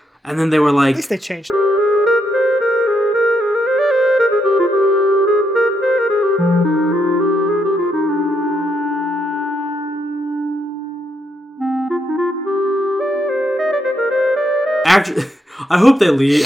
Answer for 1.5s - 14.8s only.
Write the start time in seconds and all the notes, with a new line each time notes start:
1.53 G4
1.78 G#4
2.07 A#4
2.33 C5
2.61 A#4
2.87 G#4
3.14 A#4
3.40 G#4
3.54 A#4
3.67 C5
3.79 D5
3.91 C5
4.19 A#4
4.32 G#4
4.44 G4
4.60 F4
4.72 G4
5.27 G#4
5.55 A#4
5.82 C5
5.99 A#4
6.10 G#4
6.24 G4
6.39 F3
6.65 D#4
6.93 F4
7.20 G4
7.49 G#4
7.64 G4
7.78 F4
7.93 D#4
8.09 D4
11.60 C4
11.90 F4
12.08 D#4
12.18 F4
12.46 G4
13.01 D5
13.29 C5
13.59 D#5
13.73 D5
13.84 C5
13.98 A#4
14.10 C5
14.36 D5
14.66 D#5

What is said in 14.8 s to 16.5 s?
Actually, I hope they leave.